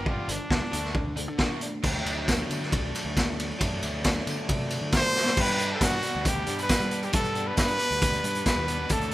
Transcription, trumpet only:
0.09 F4
0.32 D4
4.96 C5
5.41 B4
5.74 A4
5.84 F#4
6.29 G4
6.62 B4
7.04 G4
7.15 A4
7.47 B4
7.59 B4
8.47 B4
8.92 A4

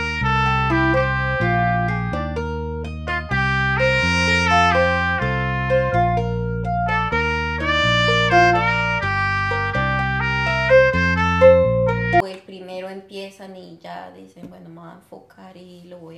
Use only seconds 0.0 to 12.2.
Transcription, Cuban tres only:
0.00 A#4
0.46 G4
0.70 E4
0.94 C5
1.41 F4
1.88 G#4
2.13 D4
2.36 A#4
2.84 D#5
3.08 D#5
3.31 G4
3.80 C5
4.28 A4
4.50 F4
4.75 C5
5.22 A4
5.70 C5
5.94 F4
6.17 A#4
6.65 F5
6.89 D5
7.12 A#4
7.60 D#4
8.08 A#4
8.31 F4
8.55 D5
9.03 G4
9.51 A#4
9.75 D4
9.99 G4
10.46 E5
10.70 C5
10.93 A4
11.41 C5
11.89 A#4
12.13 F4

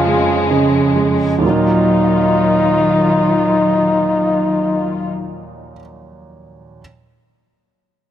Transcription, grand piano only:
Already playing: F2 C#3 F3
0.06 G#3
0.50 C#3
0.96 G#3
1.38 D#2
1.42 A#2
1.46 F#3
1.50 A#3

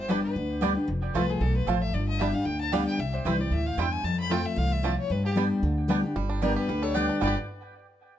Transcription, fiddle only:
Already playing: C5
0.10 B4
0.24 B4
1.16 B4
1.30 G#4
1.42 A4
1.56 B4
1.69 C5
1.82 E5
1.94 D5
2.08 D#5
2.19 E5
2.34 F5
2.45 G5
2.61 A5
2.73 F5
2.87 G5
3.00 E5
3.14 C5
3.26 B4
3.41 D5
3.53 E5
3.67 F5
3.79 G5
3.92 G#5
4.05 A5
4.19 B5
4.32 G5
4.46 E5
4.58 F5
4.73 E5
4.85 D5
4.99 C#5
5.12 B4
5.25 G4
6.43 A#4
6.57 B4
6.83 C#5
6.96 D5
7.22 D5

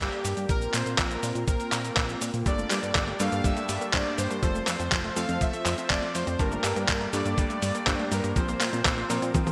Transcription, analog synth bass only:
0.00 G1
0.25 G2
0.37 G2
0.49 A#1
0.74 A#2
0.86 A#2
0.98 A#1
1.23 A#2
1.35 A#2
1.48 A#1
1.72 A#2
1.97 A#1
2.22 A#2
2.34 A#2
2.46 G1
2.71 G2
2.83 G2
2.95 G1
3.20 G2
3.32 G2
3.44 G1
3.69 G2
3.94 G1
4.18 G2
4.31 G2
4.43 F1
4.67 F2
4.80 F2
4.92 F1
5.17 F2
5.29 F2
5.41 F1
5.66 F2
5.90 F1
6.15 F2
6.27 F2
6.39 G1
6.64 G2
6.76 G2
6.89 G1
7.13 G2
7.25 G2
7.38 G1
7.62 G2
7.87 G1
8.12 G2
8.24 G2
8.36 A#1
8.61 A#2
8.73 A#2
8.85 A#1
9.10 A#2
9.22 A#2
9.35 A#1

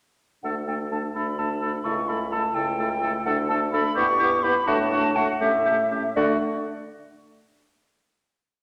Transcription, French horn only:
0.45 A3
0.68 A3
0.92 A3
1.15 A3
1.39 A3
1.62 A3
1.86 A3
2.09 A3
2.33 A3
2.56 A3
2.79 A3
3.02 A3
3.26 A3
3.50 A3
3.73 A3
3.97 B3
4.20 B3
4.44 B3
4.68 A3
4.92 A3
5.17 A3
5.41 A3
5.66 A3
5.92 A3
6.17 A3

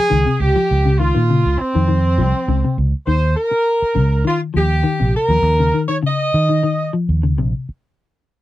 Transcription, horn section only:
Already playing: G#4
0.40 G4
0.98 F4
1.59 C4
3.06 C5
3.36 A#4
4.27 F4
4.57 G4
5.15 A#4
5.88 C#5
6.07 D#5

